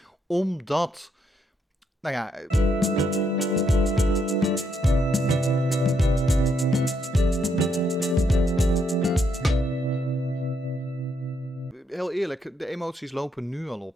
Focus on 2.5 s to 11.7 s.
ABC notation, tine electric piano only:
X:1
M:4/4
L:1/16
Q:"Swing 16ths" 1/4=104
K:C
V:1 name="Tine electric piano"
[G,DFAB]3 [G,DFAB]3 [G,DFAB]2 [G,DFAB]2 [G,DFAB]3 [G,DFAd] z2 | [C,CEBd]3 [C,CEBd]3 [C,CEBd]2 [C,CEBd]2 [C,CEBd]3 [C,CEBe] z2 | [F,CGAd]3 [F,CGAd]3 [F,CGAd]2 [F,CGAd]2 [F,CGAd]3 [F,CGAf] z2 | [C,CEBd]16 |]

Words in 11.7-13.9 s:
heel eerlijk, de emoties lopen nu al op.